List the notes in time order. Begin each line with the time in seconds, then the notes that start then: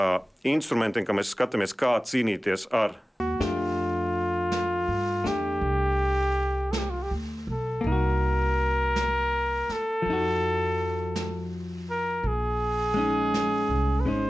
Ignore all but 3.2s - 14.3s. Already playing: D#2 G#3 A#3 E4 F#4
3.39 F2 A3 D4 G4, brush sweep, snare
3.44 F4
4.52 brush sweep, snare, hi-hat pedal
4.88 G2
5.24 E2 A3 D4 G4, snare
5.61 C2, brush sweep
6.71 A4, brush sweep, snare, hi-hat pedal
6.78 G4
6.90 F4
7.02 G4
7.10 D2
7.47 B1
7.52 A4
7.81 C2 A#3, brush sweep
7.87 D#4 A#4
7.92 F#4
8.96 brush sweep, snare, hi-hat pedal
9.68 A4, muted upright bass stroke, snare
10.02 F2 F3, brush sweep
10.10 D#4 F#4
11.16 brush sweep, snare, hi-hat pedal
11.90 A#4
12.24 A#1 G#4, brush sweep
12.94 G#3 C#4
12.99 D#4
13.34 brush sweep, snare, hi-hat pedal
13.69 C2
14.00 B4
14.06 G#1 G#3 C#4 D#4 C5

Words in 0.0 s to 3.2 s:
instrumentiem, kā mēs skatāmies, kā cīnīties ar